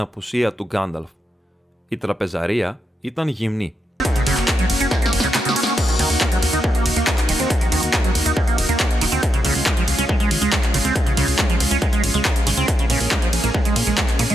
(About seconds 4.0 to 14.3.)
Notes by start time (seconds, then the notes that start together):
Already playing: A#3 C#4 F#4
4.05 kick, closed hi-hat
4.16 C#3, closed hi-hat
4.26 F#1 C#3, open hi-hat, ride
4.37 F#1, clap, closed hi-hat
4.48 A#3, kick, clap, closed hi-hat
4.59 F#3, closed hi-hat
4.70 F#1, open hi-hat, ride
4.80 F#1 C#4, closed hi-hat
4.91 A#3, kick, snare, closed hi-hat
5.02 A#3, snare, closed hi-hat
5.13 F#1, open hi-hat, ride
5.20 C#2 C#3, snare, closed hi-hat
5.34 C#3, snare, clap, closed hi-hat
5.45 C#3, snare, closed hi-hat
5.56 C#4, open hi-hat, ride
5.63 C#4, snare, closed hi-hat
5.78 D#4, kick, closed hi-hat, crash
5.89 D#3, closed hi-hat
5.99 D#2 D#3, open hi-hat, ride
6.10 D#2, open hi-hat
6.21 A#3, kick, clap, closed hi-hat
6.32 F#3, closed hi-hat
6.42 D#2, open hi-hat, ride
6.53 D#2 D#4, closed hi-hat
6.64 A#3, kick
6.75 A#3, closed hi-hat
6.85 D#1, open hi-hat, ride
6.96 D#2 A#3, closed hi-hat
7.07 A#3, kick, clap, closed hi-hat
7.18 clap, closed hi-hat
7.29 D#1 D#3, open hi-hat, ride
7.39 D#2 C4, closed hi-hat
7.50 kick, closed hi-hat
7.61 D#3, closed hi-hat
7.72 D#2 D#3, open hi-hat, ride
7.83 D#2, closed hi-hat
7.93 A#3, kick, clap, closed hi-hat
8.04 F#3, closed hi-hat
8.15 D#2, open hi-hat, ride
8.26 D#2 D#4, closed hi-hat
8.37 A#3, kick
8.47 A#3, closed hi-hat
8.58 D#1, open hi-hat, ride
8.69 D#2 A#3, closed hi-hat
8.80 A#3, kick, clap, closed hi-hat
8.91 closed hi-hat
9.01 D#1 D#3, open hi-hat, ride
9.12 D#2 C4, closed hi-hat
9.23 G#3 C#4 F4, kick, closed hi-hat
9.34 C#3, closed hi-hat
9.44 C#2 C#3, open hi-hat, ride
9.55 C#2, open hi-hat
9.66 G#3, kick, clap, closed hi-hat
9.77 F3, closed hi-hat
9.88 C#2, open hi-hat, ride
9.98 C#2 C#4, closed hi-hat
10.09 G#3, kick
10.20 G#3, closed hi-hat
10.31 G#1, open hi-hat, ride
10.42 C#2 G#3, closed hi-hat
10.52 kick, clap, closed hi-hat
10.63 clap, closed hi-hat
10.74 G#1 C#3, open hi-hat, ride
10.85 C#2 C4, closed hi-hat
10.96 kick, closed hi-hat
11.06 C#3, closed hi-hat
11.17 C#2 C#3, open hi-hat, ride
11.28 C#2, open hi-hat
11.39 G#3, kick, clap, closed hi-hat
11.49 F3, closed hi-hat
11.60 C#2, open hi-hat, ride
11.71 C#2 C#4, closed hi-hat
11.82 G#3, kick, closed hi-hat
11.93 G#3, closed hi-hat
12.03 G#1, open hi-hat, ride
12.14 C#2 G#3, closed hi-hat
12.25 kick, clap, closed hi-hat
12.36 closed hi-hat
12.47 G#1 C#3, open hi-hat, ride
12.57 C#2 C4, closed hi-hat
12.68 A#3 C#4 G#4, kick, closed hi-hat
12.79 C#3, closed hi-hat
12.90 A#1 C#3, open hi-hat, ride
13.01 A#1, open hi-hat
13.11 G#3, kick, clap, closed hi-hat
13.22 F3, closed hi-hat
13.33 A#1, open hi-hat, ride
13.44 A#1 A#3, closed hi-hat
13.54 G#3, kick
13.65 G#3, closed hi-hat
13.76 A#2, open hi-hat, ride
13.87 A#1 G#3, closed hi-hat
13.98 kick, clap, closed hi-hat
14.08 clap, closed hi-hat
14.19 A#2 C#3, open hi-hat, ride
14.30 A#1 G#3, closed hi-hat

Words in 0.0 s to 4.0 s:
απουσία του Γκάνταλφ. Η τραπεζαρία ήταν γυμνή.